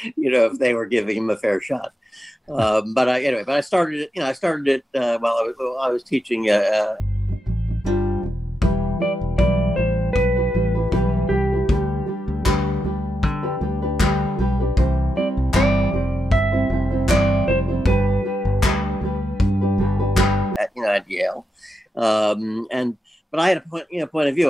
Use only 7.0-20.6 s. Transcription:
Already playing: fingered electric bass G1, nylon-string guitar G3 D4, electric slide guitar C5
7.29 nylon-string guitar G3 D4
7.46 fingered electric bass A1, nylon-string guitar G3 D4
7.68 nylon-string guitar G3 D4
7.84 fingered electric bass G1, nylon-string guitar G3 D4 F4 C5
8.23 fingered electric bass E1, nylon-string guitar G3 D4
8.62 fingered electric bass E1, nylon-string guitar E3 G3 E4 G4 B4, kick
9.00 nylon-string guitar G3 E4 G4 B4, electric slide guitar D5
9.21 fingered electric bass E1
9.38 fingered electric bass B1, nylon-string guitar E3 G3 E4 G4 B4, electric slide guitar D5, kick
9.76 fingered electric bass A1, nylon-string guitar G3 E4 G4, electric slide guitar C5
10.13 fingered electric bass B1, electric slide guitar B4, kick
10.36 nylon-string guitar E4 G4 B4
10.54 fingered electric bass A1, nylon-string guitar G3 E4 G4 B4
10.75 nylon-string guitar E4 G4 B4
10.91 fingered electric bass B1, nylon-string guitar E3 G3 E4 G4 B4, kick
11.29 fingered electric bass C2, nylon-string guitar G3 E4 G4, electric slide guitar G4
11.33 nylon-string guitar B4
11.53 nylon-string guitar E4 G4 B4
11.69 fingered electric bass D2, nylon-string guitar D3 G3 D4 G4 B4, kick
12.06 nylon-string guitar G3 D4 G4 B4
12.28 fingered electric bass D2
12.45 fingered electric bass D2, nylon-string guitar D3 G3 D4 G4 B4, kick, clap
12.84 fingered electric bass D2, nylon-string guitar G3 D4 G4 B4
13.23 fingered electric bass D3, kick
13.43 nylon-string guitar D4 G4 B4
13.60 fingered electric bass D2, nylon-string guitar G3 D4 G4 B4
13.82 nylon-string guitar D4 G4 B4
13.99 nylon-string guitar D3 G3 D4 G4 B4, kick, clap
14.39 fingered electric bass B1, nylon-string guitar G3 D4 G4 B4
14.60 nylon-string guitar D4 G4 B4
14.77 fingered electric bass C2, nylon-string guitar C3 E3 G3 C4 E4 C5, kick
15.15 nylon-string guitar G3 C4 E4 C5, electric slide guitar D5
15.37 fingered electric bass C2
15.53 fingered electric bass G1, nylon-string guitar C3 E3 G3 C4 E4 C5, electric slide guitar D5, kick, clap
15.92 fingered electric bass F1, nylon-string guitar G3 C4 E4 C5
16.31 fingered electric bass G1, electric slide guitar E5, kick
16.52 nylon-string guitar G3 C4 E4 C5
16.70 fingered electric bass F1, nylon-string guitar G3 C4 E4 C5
16.90 nylon-string guitar G3 C4 E4 C5
17.08 fingered electric bass G1, nylon-string guitar C3 E3 G3 C4 E4 C5, electric slide guitar D5, kick, clap
17.47 fingered electric bass F1, nylon-string guitar G3 C4 E4 C5, electric slide guitar C5
17.68 nylon-string guitar G3 C4 E4 C5
17.86 fingered electric bass G1, nylon-string guitar G3 D4 G4 B4, electric slide guitar B4, kick
18.24 nylon-string guitar G3 D4 G4 B4
18.45 fingered electric bass G1
18.63 fingered electric bass D2, nylon-string guitar G3 D4 G4 B4, kick, clap
19.01 fingered electric bass D2, nylon-string guitar G3 D4 G4 B4
19.40 fingered electric bass G2, kick
19.61 nylon-string guitar D4 G4 B4
19.78 fingered electric bass G1, nylon-string guitar G3 D4 G4 B4
19.99 nylon-string guitar D4 G4 B4
20.16 nylon-string guitar G3 D4 G4 B4, kick, clap

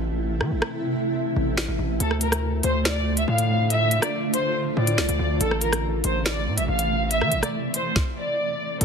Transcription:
Already playing: 808-style bass A1, ambient pad C3 A3 E4
0.41 808-style bass E3, cross-stick
0.51 808-style bass A1
0.62 cross-stick
1.36 808-style bass A1
1.58 finger snap, snare
1.68 808-style bass A1
1.79 808-style bass A1
2.00 808-style bass D2, ambient pad D3 F4, violin section A4, closed hi-hat
2.11 cross-stick
2.21 violin section A#4, closed hi-hat
2.32 cross-stick, closed hi-hat
2.63 808-style bass D2, violin section C5, closed hi-hat
2.85 violin section D5, finger snap, snare, closed hi-hat
3.17 violin section E5, closed hi-hat
3.28 808-style bass A2, violin section F5
3.38 closed hi-hat
3.70 violin section E5, closed hi-hat
3.91 closed hi-hat
4.02 violin section D5, cross-stick, closed hi-hat
4.34 violin section C5, closed hi-hat
4.77 808-style bass A2, violin section D5
4.87 closed hi-hat
4.98 808-style bass C2, finger snap, snare
5.09 808-style bass D2, closed hi-hat
5.19 808-style bass D2
5.41 808-style bass A1, ambient pad C3 E3 A3, violin section A4, closed hi-hat
5.51 cross-stick
5.61 violin section A#4, closed hi-hat
5.73 cross-stick, closed hi-hat
6.04 808-style bass A1, violin section C5, closed hi-hat
6.25 violin section D5, finger snap, snare, closed hi-hat
6.47 808-style bass A2
6.58 808-style bass A1, violin section E5, closed hi-hat
6.68 808-style bass A1, violin section F5
6.79 closed hi-hat
7.11 violin section E5, closed hi-hat
7.21 808-style bass E3, cross-stick
7.32 808-style bass A1, closed hi-hat
7.43 violin section D5, cross-stick, closed hi-hat
7.74 violin section C5, closed hi-hat
7.96 kick, snare
8.17 violin section D5
8.81 808-style bass D2, violin section A4, closed hi-hat

